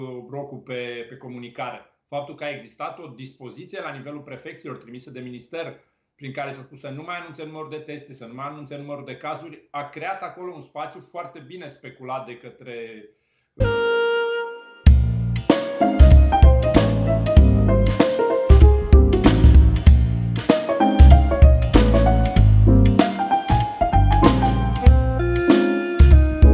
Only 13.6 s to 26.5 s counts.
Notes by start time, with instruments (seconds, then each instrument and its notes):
13.64 alto saxophone A#4
14.86 upright bass A#1, kick, ride
15.36 ride
15.50 upright piano C#5, snare, hi-hat pedal, ride
15.80 upright piano G#3 C4 C#4 D#4 F5
15.99 upright bass C2, upright piano D#5, kick, snare, ride
16.10 kick, ride
16.32 upright piano G5, muted upright bass stroke
16.42 upright bass A#1, upright piano C5, kick
16.62 upright piano D#5, ride
16.74 upright bass A1, upright piano G#3 B3 C#4 C#5, snare, hi-hat pedal, ride
17.07 upright piano E5
17.26 upright piano D#5, ride
17.37 upright bass G#1, upright piano G3 A#3 C4, kick, ride
17.68 upright piano C5
17.86 snare, ride
18.00 upright piano C5, snare, hi-hat pedal, ride
18.19 upright piano A#4
18.30 upright piano C5
18.49 upright bass A#1, upright piano G4, kick, snare, ride
18.60 upright piano G#4, kick, ride
18.82 muted upright bass stroke
18.92 upright bass G1, upright piano G3 A#3 C4 G4, kick
19.13 upright piano F#4, ride
19.24 upright bass A1, upright piano F#3 C4 D#4, snare, hi-hat pedal, ride
19.44 kick, snare
19.55 kick
19.76 ride
19.87 upright bass A#1, kick, ride
20.36 snare, ride
20.49 upright piano D#5, snare, hi-hat pedal, ride
20.69 upright piano C#5
20.80 upright piano G#3 C4 C#4 D#4 G5
20.99 upright bass C2, kick, snare, ride
21.10 upright piano F5, kick, ride
21.31 upright piano C#5, muted upright bass stroke
21.42 upright bass A#1, upright piano D#5, kick
21.62 ride
21.74 upright bass A1, upright piano G#3 B3 C#4 B4, snare, hi-hat pedal, ride
21.94 upright piano C#5, snare
22.06 upright piano F#5
22.25 ride
22.36 upright bass G#1, ride
22.66 upright piano G3 A#3 C4
22.85 ride
22.99 upright piano F5, snare, hi-hat pedal, ride
23.19 upright piano G5
23.31 upright piano G5
23.48 upright bass A#1, upright piano G#5, snare, ride
23.60 ride
23.81 upright piano F5, muted upright bass stroke
23.93 upright bass G1, upright piano G5
24.11 upright piano G#5, ride
24.22 upright bass A#1, upright piano C#3 G3 C4 C6, hi-hat pedal, ride
24.26 snare
24.42 upright piano G5, snare
24.76 ride
24.82 alto saxophone B3
24.86 upright bass A#1, alto saxophone C4, kick, ride
25.19 alto saxophone F4
25.36 ride
25.47 upright piano G#3 C4 C#4 D#4 F4, snare, hi-hat pedal, ride
25.99 upright bass C2, kick, snare, ride
26.10 alto saxophone D#4, kick, ride
26.31 muted upright bass stroke
26.42 upright bass A#1, upright piano A3 B3 C#4 E4 G#4, kick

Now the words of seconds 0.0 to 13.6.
brocul uh, pe, pe comunicare. Faptul că a existat o dispoziție la nivelul prefecților trimise de minister prin care s-a spus să nu mai anunțe numărul de teste, să nu mai anunțe numărul de cazuri, a creat acolo un spațiu foarte bine speculat de către uh,